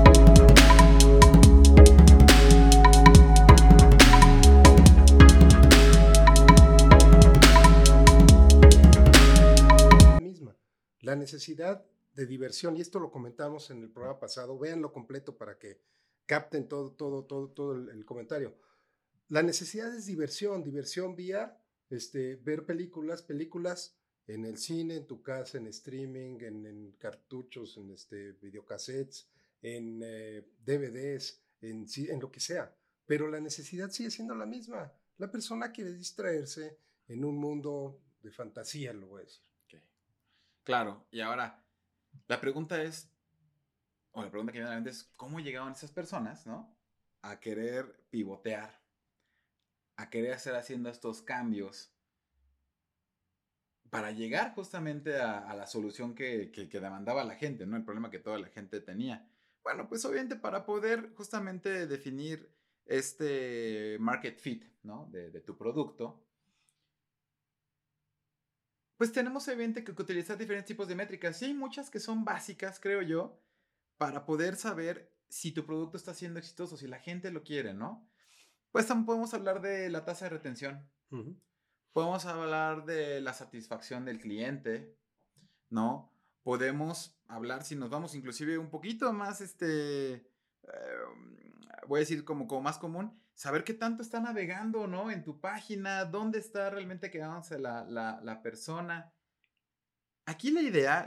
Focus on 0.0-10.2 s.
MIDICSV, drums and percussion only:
0, 0, Header, 1, 2, 480
1, 0, Start_track
1, 0, Key_signature, 4, "minor"
1, 0, Tempo, 428571
1, 1604, Time_signature, 4, 2, 24, 8
1, 11409, End_track
2, 0, Start_track
2, 0, Title_t, "Drums"
2, 64, Note_on_c, 9, 36, 116
2, 64, Note_on_c, 9, 77, 62
2, 163, Note_on_c, 9, 42, 83
2, 176, Note_off_c, 9, 36, 0
2, 176, Note_off_c, 9, 77, 0
2, 275, Note_off_c, 9, 42, 0
2, 302, Note_on_c, 9, 63, 95
2, 401, Note_on_c, 9, 42, 54
2, 403, Note_on_c, 9, 36, 64
2, 414, Note_off_c, 9, 63, 0
2, 513, Note_off_c, 9, 42, 0
2, 515, Note_off_c, 9, 36, 0
2, 545, Note_on_c, 9, 64, 95
2, 642, Note_on_c, 9, 38, 125
2, 642, Note_on_c, 9, 39, 95
2, 642, Note_on_c, 9, 42, 85
2, 657, Note_off_c, 9, 64, 0
2, 754, Note_off_c, 9, 38, 0
2, 754, Note_off_c, 9, 39, 0
2, 754, Note_off_c, 9, 42, 0
2, 783, Note_on_c, 9, 77, 54
2, 882, Note_off_c, 9, 77, 0
2, 882, Note_on_c, 9, 42, 53
2, 882, Note_on_c, 9, 77, 53
2, 892, Note_on_c, 9, 63, 72
2, 994, Note_off_c, 9, 42, 0
2, 994, Note_off_c, 9, 77, 0
2, 1004, Note_off_c, 9, 63, 0
2, 1124, Note_on_c, 9, 42, 83
2, 1236, Note_off_c, 9, 42, 0
2, 1364, Note_on_c, 9, 36, 65
2, 1365, Note_on_c, 9, 46, 92
2, 1365, Note_on_c, 9, 77, 63
2, 1476, Note_off_c, 9, 36, 0
2, 1477, Note_off_c, 9, 46, 0
2, 1477, Note_off_c, 9, 77, 0
2, 1499, Note_on_c, 9, 63, 106
2, 1604, Note_on_c, 9, 36, 122
2, 1604, Note_on_c, 9, 42, 77
2, 1611, Note_off_c, 9, 63, 0
2, 1716, Note_off_c, 9, 36, 0
2, 1716, Note_off_c, 9, 42, 0
2, 1845, Note_on_c, 9, 42, 52
2, 1957, Note_off_c, 9, 42, 0
2, 1986, Note_on_c, 9, 36, 113
2, 2085, Note_on_c, 9, 42, 79
2, 2098, Note_off_c, 9, 36, 0
2, 2197, Note_off_c, 9, 42, 0
2, 2223, Note_on_c, 9, 63, 104
2, 2325, Note_on_c, 9, 36, 68
2, 2325, Note_on_c, 9, 42, 52
2, 2335, Note_off_c, 9, 63, 0
2, 2437, Note_off_c, 9, 36, 0
2, 2437, Note_off_c, 9, 42, 0
2, 2464, Note_on_c, 9, 64, 88
2, 2566, Note_on_c, 9, 38, 127
2, 2566, Note_on_c, 9, 39, 93
2, 2566, Note_on_c, 9, 42, 83
2, 2576, Note_off_c, 9, 64, 0
2, 2678, Note_off_c, 9, 38, 0
2, 2678, Note_off_c, 9, 39, 0
2, 2678, Note_off_c, 9, 42, 0
2, 2806, Note_on_c, 9, 42, 54
2, 2810, Note_on_c, 9, 63, 62
2, 2918, Note_off_c, 9, 42, 0
2, 2922, Note_off_c, 9, 63, 0
2, 3046, Note_on_c, 9, 42, 80
2, 3158, Note_off_c, 9, 42, 0
2, 3187, Note_on_c, 9, 77, 55
2, 3284, Note_on_c, 9, 46, 88
2, 3299, Note_off_c, 9, 77, 0
2, 3396, Note_off_c, 9, 46, 0
2, 3426, Note_on_c, 9, 77, 83
2, 3428, Note_on_c, 9, 63, 88
2, 3525, Note_on_c, 9, 36, 124
2, 3525, Note_on_c, 9, 42, 75
2, 3538, Note_off_c, 9, 77, 0
2, 3540, Note_off_c, 9, 63, 0
2, 3637, Note_off_c, 9, 36, 0
2, 3637, Note_off_c, 9, 42, 0
2, 3766, Note_on_c, 9, 42, 50
2, 3878, Note_off_c, 9, 42, 0
2, 3906, Note_on_c, 9, 36, 115
2, 3907, Note_on_c, 9, 77, 67
2, 3909, Note_on_c, 9, 64, 82
2, 4006, Note_on_c, 9, 42, 79
2, 4018, Note_off_c, 9, 36, 0
2, 4019, Note_off_c, 9, 77, 0
2, 4021, Note_off_c, 9, 64, 0
2, 4118, Note_off_c, 9, 42, 0
2, 4149, Note_on_c, 9, 63, 99
2, 4244, Note_on_c, 9, 36, 65
2, 4246, Note_on_c, 9, 42, 51
2, 4261, Note_off_c, 9, 63, 0
2, 4356, Note_off_c, 9, 36, 0
2, 4358, Note_off_c, 9, 42, 0
2, 4386, Note_on_c, 9, 64, 84
2, 4485, Note_on_c, 9, 38, 127
2, 4485, Note_on_c, 9, 39, 90
2, 4485, Note_on_c, 9, 42, 78
2, 4498, Note_off_c, 9, 64, 0
2, 4597, Note_off_c, 9, 38, 0
2, 4597, Note_off_c, 9, 39, 0
2, 4597, Note_off_c, 9, 42, 0
2, 4627, Note_on_c, 9, 77, 55
2, 4719, Note_on_c, 9, 63, 64
2, 4726, Note_off_c, 9, 77, 0
2, 4726, Note_on_c, 9, 42, 51
2, 4726, Note_on_c, 9, 77, 57
2, 4831, Note_off_c, 9, 63, 0
2, 4838, Note_off_c, 9, 42, 0
2, 4838, Note_off_c, 9, 77, 0
2, 4965, Note_on_c, 9, 42, 79
2, 5077, Note_off_c, 9, 42, 0
2, 5204, Note_on_c, 9, 36, 64
2, 5207, Note_on_c, 9, 46, 95
2, 5207, Note_on_c, 9, 77, 67
2, 5316, Note_off_c, 9, 36, 0
2, 5319, Note_off_c, 9, 46, 0
2, 5319, Note_off_c, 9, 77, 0
2, 5348, Note_on_c, 9, 63, 96
2, 5445, Note_on_c, 9, 36, 117
2, 5446, Note_on_c, 9, 42, 78
2, 5460, Note_off_c, 9, 63, 0
2, 5557, Note_off_c, 9, 36, 0
2, 5558, Note_off_c, 9, 42, 0
2, 5685, Note_on_c, 9, 42, 53
2, 5797, Note_off_c, 9, 42, 0
2, 5825, Note_on_c, 9, 36, 111
2, 5924, Note_on_c, 9, 42, 77
2, 5937, Note_off_c, 9, 36, 0
2, 6036, Note_off_c, 9, 42, 0
2, 6059, Note_on_c, 9, 63, 100
2, 6164, Note_on_c, 9, 36, 62
2, 6165, Note_on_c, 9, 42, 51
2, 6171, Note_off_c, 9, 63, 0
2, 6276, Note_off_c, 9, 36, 0
2, 6277, Note_off_c, 9, 42, 0
2, 6308, Note_on_c, 9, 64, 86
2, 6405, Note_on_c, 9, 38, 123
2, 6405, Note_on_c, 9, 39, 87
2, 6405, Note_on_c, 9, 42, 78
2, 6420, Note_off_c, 9, 64, 0
2, 6517, Note_off_c, 9, 38, 0
2, 6517, Note_off_c, 9, 39, 0
2, 6517, Note_off_c, 9, 42, 0
2, 6641, Note_on_c, 9, 63, 66
2, 6644, Note_on_c, 9, 42, 49
2, 6753, Note_off_c, 9, 63, 0
2, 6756, Note_off_c, 9, 42, 0
2, 6884, Note_on_c, 9, 42, 78
2, 6996, Note_off_c, 9, 42, 0
2, 7025, Note_on_c, 9, 77, 55
2, 7123, Note_on_c, 9, 46, 95
2, 7137, Note_off_c, 9, 77, 0
2, 7235, Note_off_c, 9, 46, 0
2, 7263, Note_on_c, 9, 77, 86
2, 7267, Note_on_c, 9, 63, 88
2, 7362, Note_on_c, 9, 42, 78
2, 7363, Note_on_c, 9, 36, 110
2, 7375, Note_off_c, 9, 77, 0
2, 7379, Note_off_c, 9, 63, 0
2, 7474, Note_off_c, 9, 42, 0
2, 7475, Note_off_c, 9, 36, 0
2, 7603, Note_on_c, 9, 42, 54
2, 7715, Note_off_c, 9, 42, 0
2, 7743, Note_on_c, 9, 36, 110
2, 7744, Note_on_c, 9, 77, 63
2, 7842, Note_on_c, 9, 42, 80
2, 7855, Note_off_c, 9, 36, 0
2, 7856, Note_off_c, 9, 77, 0
2, 7954, Note_off_c, 9, 42, 0
2, 7980, Note_on_c, 9, 63, 93
2, 8082, Note_on_c, 9, 36, 61
2, 8084, Note_on_c, 9, 42, 51
2, 8092, Note_off_c, 9, 63, 0
2, 8194, Note_off_c, 9, 36, 0
2, 8196, Note_off_c, 9, 42, 0
2, 8228, Note_on_c, 9, 64, 80
2, 8321, Note_on_c, 9, 38, 122
2, 8321, Note_on_c, 9, 39, 89
2, 8321, Note_on_c, 9, 42, 81
2, 8340, Note_off_c, 9, 64, 0
2, 8433, Note_off_c, 9, 38, 0
2, 8433, Note_off_c, 9, 39, 0
2, 8433, Note_off_c, 9, 42, 0
2, 8462, Note_on_c, 9, 77, 55
2, 8558, Note_on_c, 9, 63, 63
2, 8559, Note_off_c, 9, 77, 0
2, 8559, Note_on_c, 9, 42, 52
2, 8559, Note_on_c, 9, 77, 54
2, 8670, Note_off_c, 9, 63, 0
2, 8671, Note_off_c, 9, 42, 0
2, 8671, Note_off_c, 9, 77, 0
2, 8800, Note_on_c, 9, 42, 83
2, 8912, Note_off_c, 9, 42, 0
2, 9039, Note_on_c, 9, 46, 97
2, 9039, Note_on_c, 9, 77, 65
2, 9041, Note_on_c, 9, 36, 59
2, 9151, Note_off_c, 9, 46, 0
2, 9151, Note_off_c, 9, 77, 0
2, 9153, Note_off_c, 9, 36, 0
2, 9182, Note_on_c, 9, 63, 87
2, 9280, Note_on_c, 9, 36, 113
2, 9280, Note_on_c, 9, 42, 84
2, 9294, Note_off_c, 9, 63, 0
2, 9392, Note_off_c, 9, 36, 0
2, 9392, Note_off_c, 9, 42, 0
2, 9521, Note_on_c, 9, 42, 54
2, 9633, Note_off_c, 9, 42, 0
2, 9662, Note_on_c, 9, 36, 107
2, 9761, Note_on_c, 9, 42, 85
2, 9774, Note_off_c, 9, 36, 0
2, 9873, Note_off_c, 9, 42, 0
2, 9898, Note_on_c, 9, 63, 100
2, 10001, Note_on_c, 9, 36, 60
2, 10001, Note_on_c, 9, 42, 53
2, 10010, Note_off_c, 9, 63, 0
2, 10113, Note_off_c, 9, 36, 0
2, 10113, Note_off_c, 9, 42, 0
2, 10149, Note_on_c, 9, 64, 94
2, 10241, Note_on_c, 9, 38, 117
2, 10241, Note_on_c, 9, 39, 93
2, 10241, Note_on_c, 9, 42, 85
2, 10261, Note_off_c, 9, 64, 0
2, 10353, Note_off_c, 9, 38, 0
2, 10353, Note_off_c, 9, 39, 0
2, 10353, Note_off_c, 9, 42, 0
2, 10481, Note_on_c, 9, 63, 67
2, 10483, Note_on_c, 9, 42, 53
2, 10593, Note_off_c, 9, 63, 0
2, 10595, Note_off_c, 9, 42, 0
2, 10721, Note_on_c, 9, 42, 85
2, 10833, Note_off_c, 9, 42, 0
2, 10861, Note_on_c, 9, 77, 50
2, 10961, Note_on_c, 9, 46, 101
2, 10973, Note_off_c, 9, 77, 0
2, 11073, Note_off_c, 9, 46, 0
2, 11102, Note_on_c, 9, 77, 78
2, 11106, Note_on_c, 9, 63, 98
2, 11200, Note_on_c, 9, 42, 86
2, 11202, Note_on_c, 9, 36, 112
2, 11214, Note_off_c, 9, 77, 0
2, 11218, Note_off_c, 9, 63, 0
2, 11312, Note_off_c, 9, 42, 0
2, 11314, Note_off_c, 9, 36, 0
2, 11409, End_track
0, 0, End_of_file